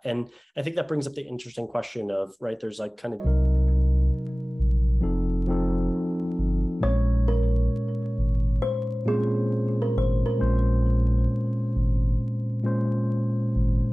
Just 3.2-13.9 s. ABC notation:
X:1
M:4/4
L:1/16
Q:"Swing 16ths" 1/4=67
K:Bbm
V:1 name="Kalimba"
e8- e3 z4 z | d2 B6 c2 A3 B c B- | B12- B2 z2 |]
V:2 name="Tine electric piano"
[C,G,EB]6 z2 [F,CE=A]2 [F,CEA]4 z2 | [B,,A,CDd]6 z4 [B,,A,CDc]4 z2 | [B,,A,Dc]6 z4 [B,,A,Dc]4 z2 |]
V:3 name="Sub bass" clef=bass
C,,4 z2 B,,,2 F,,,4 z2 =G,,, z | B,,,4 z2 A,,,2 z6 A,,, z | B,,,4 z2 A,,,2 z6 A,,, z |]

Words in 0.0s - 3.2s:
And I think that brings up the interesting question of, right, there's like kind of